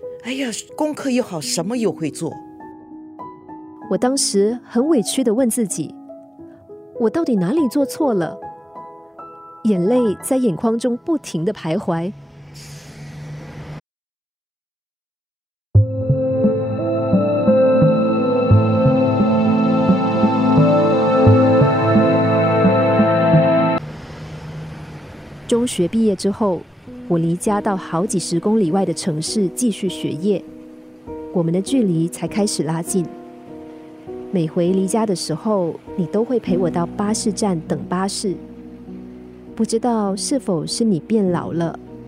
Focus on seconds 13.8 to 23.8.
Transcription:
15.75 analog synth bass A2, analog synth pad A2, synth texture C4 E6, soft synth lead C5
16.09 analog synth bass D3, analog synth pad C4
16.22 analog synth pad E3 A4
16.44 analog synth bass A3
16.78 soft synth lead E5
17.13 analog synth bass G3, soft synth lead D5
17.47 analog synth bass A3, soft synth lead C5
17.82 analog synth bass E3
18.16 soft synth lead B4
18.50 analog synth bass A2, soft synth lead C5
18.85 analog synth bass D3
19.20 analog synth bass A3
19.88 analog synth bass G3
20.23 analog synth bass A3
20.57 analog synth bass E3, soft synth lead D5
20.92 soft synth lead C5
21.26 analog synth bass A2, soft synth lead C5
21.61 analog synth bass D3, soft synth lead E5
21.95 analog synth bass A3
22.64 analog synth bass G3, soft synth lead E5
22.99 analog synth bass A3
23.33 analog synth bass E3

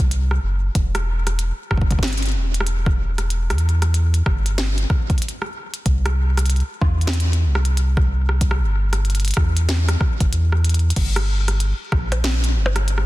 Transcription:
Already playing: sub bass C2
0.11 closed hi-hat
0.31 cross-stick
0.43 sub bass F#1
0.75 sub bass E1, kick, closed hi-hat
0.95 cross-stick, closed hi-hat
1.27 cross-stick, closed hi-hat
1.39 closed hi-hat
1.71 sub bass G1, kick, cross-stick
1.77 kick
1.81 kick
1.91 kick, closed hi-hat
1.99 kick
2.03 snare, closed hi-hat
2.08 closed hi-hat
2.13 closed hi-hat
2.18 closed hi-hat
2.23 closed hi-hat
2.26 closed hi-hat
2.29 closed hi-hat
2.32 sub bass E1, closed hi-hat
2.54 closed hi-hat
2.60 cross-stick
2.67 closed hi-hat
2.86 kick, cross-stick
3.18 cross-stick, closed hi-hat
3.30 closed hi-hat
3.50 sub bass E2, cross-stick, closed hi-hat
3.58 closed hi-hat
3.69 closed hi-hat
3.82 cross-stick, closed hi-hat
3.94 closed hi-hat
4.14 closed hi-hat
4.26 sub bass G1, kick, cross-stick
4.46 closed hi-hat
4.58 snare, closed hi-hat
4.78 closed hi-hat
4.90 kick, cross-stick
5.10 kick, closed hi-hat
5.18 closed hi-hat
5.22 closed hi-hat
5.29 closed hi-hat
5.42 cross-stick
5.74 closed hi-hat
5.86 sub bass C2, kick, closed hi-hat
6.06 cross-stick, closed hi-hat
6.37 cross-stick, closed hi-hat
6.46 closed hi-hat
6.50 closed hi-hat
6.56 closed hi-hat
6.60 closed hi-hat
6.81 sub bass E2, kick, cross-stick
7.01 closed hi-hat
7.07 snare, closed hi-hat
7.13 closed hi-hat
7.20 closed hi-hat
7.33 closed hi-hat
7.45 sub bass C2
7.55 cross-stick
7.65 closed hi-hat
7.77 closed hi-hat
7.97 kick, cross-stick
8.29 cross-stick
8.41 kick, closed hi-hat
8.51 cross-stick
8.61 sub bass G1
8.93 cross-stick, closed hi-hat
9.05 closed hi-hat
9.10 closed hi-hat
9.15 closed hi-hat
9.20 closed hi-hat
9.25 closed hi-hat
9.28 closed hi-hat
9.31 closed hi-hat
9.34 sub bass E2, kick, cross-stick, closed hi-hat
9.57 closed hi-hat
9.69 snare, closed hi-hat
9.89 cross-stick, closed hi-hat
10.01 kick, cross-stick
10.20 sub bass G1, kick, closed hi-hat
10.33 sub bass E2, closed hi-hat
10.52 cross-stick
10.65 closed hi-hat
10.69 closed hi-hat
10.74 closed hi-hat
10.79 closed hi-hat
10.90 closed hi-hat
10.96 sub bass G1, kick, closed hi-hat, crash
11.16 cross-stick, closed hi-hat
11.48 cross-stick, closed hi-hat
11.60 closed hi-hat
11.92 sub bass A#1, kick, cross-stick
12.12 closed hi-hat, percussion blips
12.24 snare, closed hi-hat
12.44 closed hi-hat
12.56 sub bass G1
12.66 percussion blips
12.76 cross-stick, closed hi-hat
12.88 closed hi-hat
12.98 cross-stick

